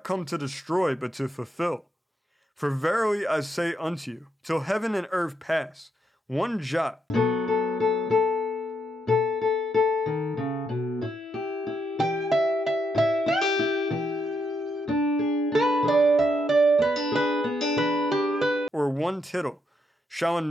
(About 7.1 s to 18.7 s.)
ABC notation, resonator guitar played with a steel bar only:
X:1
M:12/8
L:1/8
Q:3/8=62
K:A
V:1 name="Resonator guitar played with a steel bar"
z12 | z3 =g e e e g4- g | z2 B d e d B B z B =G B |]